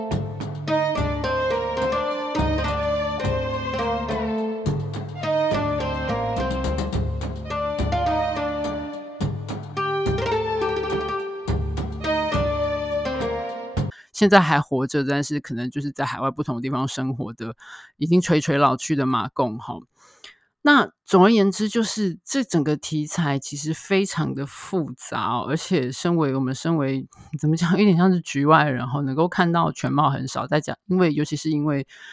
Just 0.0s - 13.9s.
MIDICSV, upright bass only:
0, 0, Header, 1, 2, 480
1, 0, Start_track
1, 0, Tempo, 568720
1, 96, Time_signature, 4, 2, 24, 8
1, 11736, End_track
2, 0, Start_track
2, 0, Title_t, "Upright bass"
2, 0, Program_c, 0, 32
2, 102, Note_on_c, 0, 50, 94
2, 744, Note_off_c, 0, 50, 0
2, 816, Note_on_c, 0, 38, 75
2, 1675, Note_off_c, 0, 38, 0
2, 2020, Note_on_c, 0, 38, 90
2, 2662, Note_off_c, 0, 38, 0
2, 2737, Note_on_c, 0, 38, 79
2, 3595, Note_off_c, 0, 38, 0
2, 3938, Note_on_c, 0, 50, 89
2, 4581, Note_off_c, 0, 50, 0
2, 4664, Note_on_c, 0, 38, 78
2, 5089, Note_off_c, 0, 38, 0
2, 5136, Note_on_c, 0, 33, 82
2, 5351, Note_off_c, 0, 33, 0
2, 5374, Note_on_c, 0, 36, 82
2, 5590, Note_off_c, 0, 36, 0
2, 5616, Note_on_c, 0, 38, 77
2, 5831, Note_off_c, 0, 38, 0
2, 5856, Note_on_c, 0, 38, 86
2, 6500, Note_off_c, 0, 38, 0
2, 6576, Note_on_c, 0, 38, 73
2, 7435, Note_off_c, 0, 38, 0
2, 7780, Note_on_c, 0, 50, 90
2, 8422, Note_off_c, 0, 50, 0
2, 8493, Note_on_c, 0, 38, 69
2, 9353, Note_off_c, 0, 38, 0
2, 9691, Note_on_c, 0, 38, 84
2, 10337, Note_off_c, 0, 38, 0
2, 10416, Note_on_c, 0, 38, 81
2, 11274, Note_off_c, 0, 38, 0
2, 11620, Note_on_c, 0, 50, 86
2, 11736, Note_off_c, 0, 50, 0
2, 11736, End_track
0, 0, End_of_file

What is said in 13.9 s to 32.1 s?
现在还活着，但是可能就是在海外不同地方生活的已经垂垂老去的马共哈。那总而言之，就是这整个题材其实非常的复杂，而且身为我们身为怎么讲，有点像是局外人哈，能够看到全貌很少。在讲，因为尤其是因为